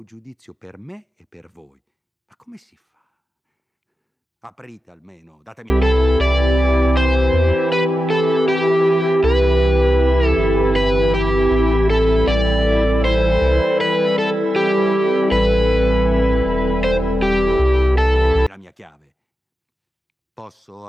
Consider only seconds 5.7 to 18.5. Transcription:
Already playing: C2 E3 C4 E4 G4
5.82 A4
6.19 C2 D5
6.97 C5
7.33 E2
7.73 B4
8.10 A4
8.48 G4
9.23 C2 B4
10.28 A4
10.37 G1
10.76 B4
11.14 G4
11.50 A1 G3 A4
11.90 A4
12.27 A1 D5
13.04 C5
13.41 C2
13.81 B4
14.18 A4
14.56 G4
15.31 A1 B4
16.45 E1
16.84 C5
17.22 G4
17.58 C2 E3 C4 G4
17.98 A4
18.34 C2

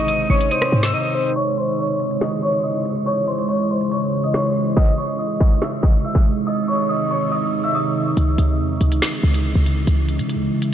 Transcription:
Already playing: G#1 C3 D#3 G#3 D#4 D#5
0.08 D#6 D#7, closed hi-hat
0.30 G#1 C#5 C#6 C#7
0.41 closed hi-hat
0.51 C5 D#6 D#7, closed hi-hat
0.62 cross-stick
0.72 G#2
0.83 E6 E7, snare, closed hi-hat
0.93 D#5 D#6 D#7
1.15 C5
1.36 C#3 E3 G#3 E4 C#5 C#6, closed hi-hat
1.57 C5 C6, closed hi-hat
1.79 C#5 C#6
2.00 closed hi-hat
2.11 closed hi-hat
2.21 D#5 D#6, snare, closed hi-hat
2.42 C#5 C#6
2.54 closed hi-hat
2.63 D#5 D#6
2.85 closed hi-hat
3.06 C#5 C#6, closed hi-hat
3.28 C5 C6, closed hi-hat
3.38 closed hi-hat
3.49 C#5 C#6, closed hi-hat
3.71 C5 C6
3.81 closed hi-hat
3.91 C#5 C#6, closed hi-hat
4.24 D#5 D#6, closed hi-hat
4.34 C#5 C#6, snare
4.76 C3 D#3 D#4 D#5 D#6, kick, closed hi-hat
4.98 C#5 C#6, closed hi-hat
5.19 D#5 D#6
5.40 kick, closed hi-hat
5.51 closed hi-hat
5.62 E5 E6, snare, closed hi-hat
5.83 D#5 D#6, kick
5.94 closed hi-hat
6.05 E5 E6
6.15 kick
6.26 closed hi-hat
6.47 D#5 D#6
6.68 C#5 C#6
6.89 D#5 D#6
7.11 C#5 C#6
7.32 D#5 D#6
7.64 E5 E6
7.75 D#5 D#6
8.17 C#2 C#3 E3 G#3 E4, closed hi-hat
8.38 C#2, closed hi-hat
8.60 E2
8.81 C#2, closed hi-hat
8.92 closed hi-hat
9.02 snare, closed hi-hat
9.23 C#2
9.34 closed hi-hat
9.55 C#2
9.66 closed hi-hat
9.87 C#2, closed hi-hat
10.09 closed hi-hat
10.19 C#3, closed hi-hat
10.29 closed hi-hat
10.35 C#2
10.62 closed hi-hat

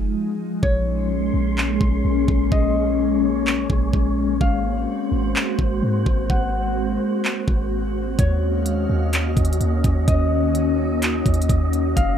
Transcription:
Already playing: F1 F3 G#3 D#4 G#5
0.63 A#1 G#3 A#3 C#4 C#5 C6, kick
1.34 A#1
1.58 clap
1.81 A#1, kick
2.05 A#1
2.28 A#1, kick
2.52 A#1 C#5 D#5, kick
3.47 clap
3.70 A#1, kick
3.93 A#1, kick
4.41 G#1 A#3 C4 F#4 C5 F5, kick
5.12 G#1
5.36 clap
5.59 G#1, kick
5.83 G#2
6.06 G#1, kick
6.30 G#1 F#5, kick
7.25 clap
7.48 G#1, kick
8.19 D#2 D#3 A#3 C#4 C#5 D#5 F5, kick, closed hi-hat
8.66 closed hi-hat
8.90 D#2
9.13 clap, closed hi-hat
9.37 D#2, kick, closed hi-hat
9.45 closed hi-hat
9.53 closed hi-hat
9.61 D#2, closed hi-hat
9.84 D#2, kick, closed hi-hat
10.08 D#2 D#4 D#5, kick, closed hi-hat
10.55 closed hi-hat
11.02 clap, closed hi-hat
11.26 D#2, kick, closed hi-hat
11.34 closed hi-hat
11.42 closed hi-hat
11.49 D#2, kick, closed hi-hat
11.73 closed hi-hat
11.96 F1 G#3 D#4 F4 F5, kick, closed hi-hat

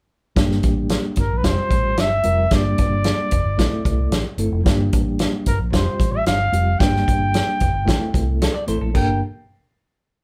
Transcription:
0.36 G1 G3 A#3 D4 G4, kick, snare, closed hi-hat
0.51 snare
0.63 A1, kick, closed hi-hat
0.89 snare, closed hi-hat
1.16 G1 A#4, kick, closed hi-hat
1.32 A#1
1.37 B4
1.43 F1 G3 C4 F4 G4 C5, kick, snare, closed hi-hat
1.58 muted fingered electric bass stroke
1.71 A1, kick, closed hi-hat
1.97 G1 E5, snare, closed hi-hat
2.23 F1 G3 C4 F4 A#4, closed hi-hat
2.50 G1 G3 A#3 D4 G4, kick, snare, closed hi-hat
2.55 D5
2.78 G1, kick, closed hi-hat
3.04 snare, closed hi-hat
3.31 F1, kick, closed hi-hat
3.45 G1
3.58 A1 A3 C4 E4 A4, kick, snare, closed hi-hat
3.85 C2, kick, closed hi-hat
4.11 A1, snare, closed hi-hat
4.38 G1 A3 C4 E4 A4, closed hi-hat
4.52 F1
4.64 G1 G3 A#3 D4 G4, kick, snare, closed hi-hat
4.93 A1, kick, closed hi-hat
5.19 snare, closed hi-hat
5.46 G1 A#4, kick, closed hi-hat
5.59 A#1
5.72 F1 G3 C4 F4 G4 C5, kick, snare, closed hi-hat
5.86 muted fingered electric bass stroke
6.00 A1, kick, closed hi-hat
6.13 E5
6.26 G1 F5, snare, closed hi-hat
6.52 F1 G3 C4 F4 G4, closed hi-hat
6.79 G1 G3 A#3 D4 G4 G5, kick, snare, closed hi-hat
6.96 snare
7.08 G1, kick, closed hi-hat
7.34 snare, closed hi-hat
7.60 F1, kick, closed hi-hat
7.73 G1
7.85 A1 A3 C4 E4 A4, kick, snare, closed hi-hat
8.14 C2, kick, closed hi-hat
8.42 A4, snare, closed hi-hat
8.54 D5
8.67 A1 A3 C4 E4 A4 C5, closed hi-hat
8.81 A#1 A4
8.94 G1 A#3 D4 G4 A#4 G5, kick, crash

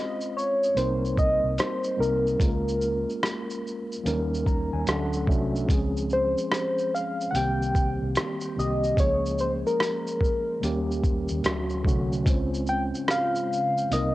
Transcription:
Already playing: G#3 C4 C#4 F4 C5 D#5
0.21 shaker
0.37 C#5, shaker
0.63 shaker
0.75 C2 G3 A#3 C4 D#4 C5, closed hi-hat, shaker
0.79 A#4
1.05 shaker
1.17 D#5, kick, shaker
1.44 C2
1.58 C5, cross-stick, closed hi-hat, shaker
1.84 shaker
1.97 C2 G3 A#3 C4 D#4 A#4
2.01 A#4, shaker
2.27 shaker
2.38 C#2 G#3 A#3 C#4 F4 G#4, kick, closed hi-hat, shaker
2.48 A#4
2.68 shaker
2.81 shaker
3.09 shaker
3.23 cross-stick, closed hi-hat, shaker
3.50 shaker
3.67 shaker
3.92 shaker
4.04 D#2 F#3 A#3 C#4 D#4, closed hi-hat, shaker
4.08 G3 A#4
4.34 shaker
4.46 A#5, kick, shaker
4.73 D#2 G#5
4.85 D2 F#3 A3 C#4 D4 F#5, cross-stick, closed hi-hat, shaker
4.89 A4
5.13 shaker
5.27 C2 F#3 A3 C#4 D4 F#4 E5, kick
5.31 shaker
5.56 shaker
5.68 C#2 F3 G#3 C4 C#4 G#4, kick, closed hi-hat, shaker
5.97 shaker
6.10 C5, shaker
6.38 shaker
6.52 cross-stick, closed hi-hat, shaker
6.78 shaker
6.95 F5, shaker
7.21 shaker
7.31 C2 D#3 G3 A#3 F#5
7.35 C4 G4 G5, closed hi-hat, shaker
7.62 shaker
7.75 kick, shaker
8.02 C2
8.15 cross-stick, closed hi-hat, shaker
8.41 shaker
8.55 C2 D#3 G3 A#3 C4 D#5
8.59 G4, shaker
8.84 shaker
8.96 C#2 F3 G#3 A#3 C#4 G#4 C#5, kick, closed hi-hat, shaker
9.26 shaker
9.38 C5, shaker
9.67 A#4, shaker
9.80 cross-stick, closed hi-hat, shaker
10.07 shaker
10.21 kick, shaker
10.60 D#2 D#3 G3 A#3 C#4, closed hi-hat, shaker
10.64 G4
10.91 shaker
11.04 kick, shaker
11.28 D#2, shaker
11.43 D2 D3 F#3 A3 C#4 F#4, cross-stick, closed hi-hat, shaker
11.70 shaker
11.83 C2 D3 F#3 A3 C#4, kick
11.87 F#4, shaker
12.12 shaker
12.25 C#2 C#3 G#3 C4 C#4 F4, kick, closed hi-hat, shaker
12.29 C5
12.54 shaker
12.66 G5, shaker
12.95 shaker
13.08 F5, cross-stick, closed hi-hat, shaker
13.35 shaker
13.53 shaker
13.77 shaker
13.90 C2 C3 G3 A#3 C4 D#4 D#5, closed hi-hat, shaker
13.94 A#4

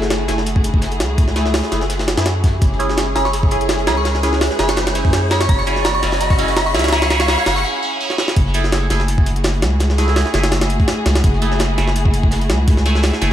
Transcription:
Already playing: F#1 A3 E4 F#4 G#4, riser
0.02 snare
0.10 snare, closed hi-hat
0.28 F#1 A3 E4 G#4, snare, closed hi-hat
0.38 snare
0.46 closed hi-hat
0.56 kick
0.64 closed hi-hat
0.74 kick
0.82 snare, closed hi-hat
0.91 closed hi-hat
1.00 C#2, snare, closed hi-hat
1.18 kick, closed hi-hat
1.28 snare
1.36 A3 E4 G#4, snare, closed hi-hat
1.45 snare
1.54 snare, closed hi-hat, open hi-hat
1.64 snare
1.71 F#1 A3 E4 G#4, snare, closed hi-hat
1.81 snare, closed hi-hat
1.89 snare, closed hi-hat
1.99 snare, closed hi-hat
2.08 snare, closed hi-hat
2.17 F#2 A3 E4 G#4, snare, closed hi-hat
2.25 snare, closed hi-hat
2.44 kick, snare, closed hi-hat
2.61 F#1 G#3 C#4 G#4, kick, closed hi-hat
2.72 snare
2.79 C#4 E4 G#4, closed hi-hat
2.89 snare
2.97 snare, closed hi-hat
3.15 F#1 C#4 E4 G#4 B5, snare, closed hi-hat
3.25 C#6, snare
3.33 closed hi-hat
3.43 kick
3.51 C#4 E4 G#4, closed hi-hat
3.61 closed hi-hat
3.69 snare, closed hi-hat
3.79 closed hi-hat
3.87 C#2 C#4 E4 G#4 B5, snare, closed hi-hat
3.97 C#6
4.05 snare, closed hi-hat
4.15 snare
4.23 C#4 E4 G#4, snare, closed hi-hat
4.33 snare
4.41 snare, closed hi-hat, open hi-hat
4.51 snare
4.59 F#1 C#4 E4 G#4 B5, snare, closed hi-hat
4.68 C#6, snare, closed hi-hat
4.76 snare, closed hi-hat
4.87 snare, closed hi-hat
4.95 C#4 E4 G#4, closed hi-hat
5.05 F#2, kick, closed hi-hat
5.13 snare, closed hi-hat
5.30 C#4 E4 G#4 B5, snare, closed hi-hat
5.41 C#6, snare, closed hi-hat
5.49 F#1 F#4 B5, kick, closed hi-hat
5.58 C#6, snare
5.66 C#4 E4 G#4, closed hi-hat
5.76 snare
5.85 B5, snare, closed hi-hat
5.95 C#6
6.02 F#1 C#4 E4 G#4, snare, closed hi-hat
6.12 snare, closed hi-hat
6.21 B5, snare, closed hi-hat
6.30 C#6, kick, snare, closed hi-hat
6.38 C#4 E4 G#4, snare, closed hi-hat
6.48 snare, closed hi-hat
6.57 B5, snare, closed hi-hat
6.66 C#6, closed hi-hat
6.74 C#2 C#4 E4 G#4, snare, closed hi-hat
6.79 snare, closed hi-hat
6.84 snare, closed hi-hat
6.88 snare, closed hi-hat
6.92 C#4 E4 G#4 B5, snare, closed hi-hat
7.02 C#6, snare, closed hi-hat
7.10 C#4 E4 G#4 B5, snare, closed hi-hat
7.19 C#6, snare, closed hi-hat
7.28 C#4 E4 G#4 B5, snare, closed hi-hat, open hi-hat
7.38 C#6, snare
7.46 F#1 C#4 E4 G#4 B5, snare, closed hi-hat
7.56 C#6, snare, closed hi-hat
7.64 C#4 E4 G#4
7.83 C#4 E4 G#4
8.00 C#4 E4 G#4
8.10 snare
8.18 C#4 E4 G#4, snare
8.28 snare
8.36 F#1 A3 E4 F#4 G#4, kick, closed hi-hat
8.47 snare
8.54 A3 E4 G#4, closed hi-hat
8.64 snare
8.72 snare, closed hi-hat
8.90 F#1 A3 E4 G#4, snare, closed hi-hat
9.00 snare
9.08 closed hi-hat
9.18 kick
9.26 closed hi-hat
9.36 closed hi-hat
9.44 snare, closed hi-hat
9.54 closed hi-hat
9.62 C#2, snare, closed hi-hat
9.80 snare, closed hi-hat
9.90 snare
9.98 A3 E4 G#4, snare, closed hi-hat
10.08 snare
10.16 snare, closed hi-hat, open hi-hat
10.26 snare
10.34 F#1 A3 E4 G#4, snare, closed hi-hat
10.43 snare, closed hi-hat
10.52 snare, closed hi-hat
10.61 snare, closed hi-hat
10.70 closed hi-hat
10.80 kick, closed hi-hat
10.88 snare, closed hi-hat
11.06 C#2, snare, closed hi-hat
11.15 snare, closed hi-hat
11.24 F#1, kick, closed hi-hat
11.33 snare
11.42 A3 E4 G#4, closed hi-hat
11.52 snare
11.59 snare, closed hi-hat
11.78 F#1 A3 E4 G#4, snare, closed hi-hat
11.88 snare
11.96 closed hi-hat
12.05 kick
12.14 closed hi-hat
12.23 kick
12.31 snare, closed hi-hat
12.41 closed hi-hat
12.50 C#2, snare, closed hi-hat
12.68 kick, closed hi-hat
12.77 snare
12.86 A3 E4 G#4, snare, closed hi-hat
12.95 snare
13.02 snare, closed hi-hat, open hi-hat
13.13 snare
13.21 F#1 A3 E4 G#4, snare, closed hi-hat

